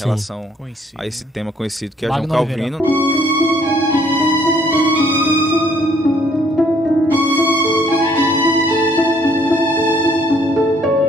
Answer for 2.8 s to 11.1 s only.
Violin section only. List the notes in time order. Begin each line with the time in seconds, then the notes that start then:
2.86 C#6
3.67 G#5
3.92 B5
4.72 C#6
4.98 D#6
7.12 C#6
7.91 G#5
8.01 A5 B5
8.17 B5
8.71 A5
9.24 A5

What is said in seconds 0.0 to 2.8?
relação Conhecido. a esse né? tema conhecido, que é Wagner João Oliveira. Calvino,